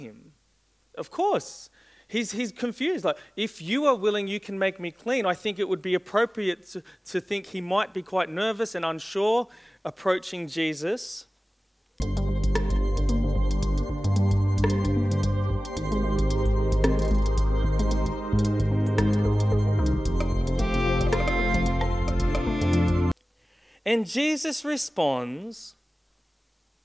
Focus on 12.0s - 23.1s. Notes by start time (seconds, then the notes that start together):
Already playing: G1 A#3 D4 G4 C5
12.02 D3, kick, closed hi-hat
12.17 G3, closed hi-hat
12.29 G3
12.44 kick, closed hi-hat
12.55 cross-stick, closed hi-hat
12.70 kick, closed hi-hat
12.97 D3, kick, closed hi-hat
13.09 A#3, closed hi-hat
13.24 D3
13.36 G3, kick
13.51 closed hi-hat
13.62 kick, closed hi-hat
13.78 closed hi-hat
13.89 D3, kick
14.04 G2 G3, closed hi-hat
14.16 G3, closed hi-hat
14.31 kick, closed hi-hat
14.58 kick, closed hi-hat
14.64 cross-stick
14.70 closed hi-hat
14.85 D3, kick, closed hi-hat
14.96 A#3
15.11 D3, closed hi-hat
15.23 G3, kick, closed hi-hat
15.50 kick
15.65 closed hi-hat
15.77 G#1 D#3 G#3 D#4 A#4 C5, kick, closed hi-hat
15.92 G#3, closed hi-hat
16.04 G#3
16.19 kick, closed hi-hat
16.30 closed hi-hat
16.45 kick, closed hi-hat
16.72 D#3, kick, closed hi-hat
16.84 C4, cross-stick, closed hi-hat
16.99 D#3, closed hi-hat
17.02 closed hi-hat
17.05 closed hi-hat
17.08 G#3, kick, closed hi-hat
17.11 closed hi-hat
17.15 closed hi-hat
17.18 closed hi-hat
17.22 closed hi-hat
17.26 closed hi-hat
17.37 kick, closed hi-hat
17.64 D#3, kick
17.79 G#3, closed hi-hat
17.91 G#3, closed hi-hat
18.06 kick, closed hi-hat
18.33 G#2, kick
18.39 closed hi-hat
18.45 closed hi-hat
18.60 D#3, kick, closed hi-hat
18.71 C4
18.86 D#3, closed hi-hat
18.98 G#3, kick, cross-stick, closed hi-hat
19.13 closed hi-hat
19.25 G#4, kick
19.40 closed hi-hat
19.52 G#4, kick
19.67 D#3
19.79 C2 D#4
19.86 closed hi-hat
19.94 kick
20.05 F1 C4 F4 A4, kick, closed hi-hat
20.20 cross-stick, closed hi-hat
20.32 kick
20.47 C3, closed hi-hat
20.59 A3 G4, kick, closed hi-hat
20.74 C3, closed hi-hat
20.86 F3
21.01 kick, cross-stick, closed hi-hat
21.07 cross-stick
21.13 F4, cross-stick, closed hi-hat
21.20 cross-stick
21.28 cross-stick, closed hi-hat
21.39 A3
21.54 F3, kick, closed hi-hat
21.66 F3, closed hi-hat
21.81 cross-stick
21.93 kick
22.02 kick
22.08 kick, cross-stick, closed hi-hat
22.20 D4, kick, closed hi-hat
22.35 C3, cross-stick, closed hi-hat
22.46 A3, kick
22.61 F2 C3, closed hi-hat
22.73 F3, closed hi-hat
22.88 kick, closed hi-hat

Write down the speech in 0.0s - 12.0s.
him. Of course. He's, he's confused. Like, if you are willing, you can make me clean. I think it would be appropriate to, to think he might be quite nervous and unsure approaching Jesus.